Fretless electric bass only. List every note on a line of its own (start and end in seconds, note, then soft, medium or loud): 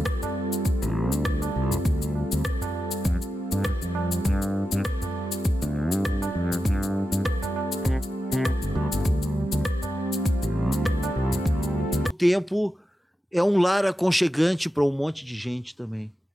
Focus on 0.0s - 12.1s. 0.82 1.12 A1 medium
1.12 1.48 D2 medium
1.56 1.76 C2 medium
1.85 2.22 D2 medium
2.32 2.41 D2 medium
3.05 3.16 F2 loud
3.52 3.70 G2 medium
3.82 4.18 F2 medium
4.25 4.62 G2 medium
4.72 4.81 G2 medium
5.62 5.92 D2 medium
5.92 6.28 G2 medium
6.35 6.56 F2 medium
6.65 7.02 G2 medium
7.12 7.20 G2 medium
7.85 7.96 C3 medium
8.32 8.50 C3 medium
8.62 8.71 G1 medium
8.75 8.86 D2 medium
8.92 9.01 G1 medium
9.05 9.42 D2 medium
9.52 9.61 D2 medium
10.43 10.72 A1 medium
10.72 11.08 D2 medium
11.16 11.36 C2 medium
11.46 11.82 D2 medium
11.92 12.01 D2 medium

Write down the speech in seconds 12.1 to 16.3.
tempo é um lar aconchegante para um monte de gente também.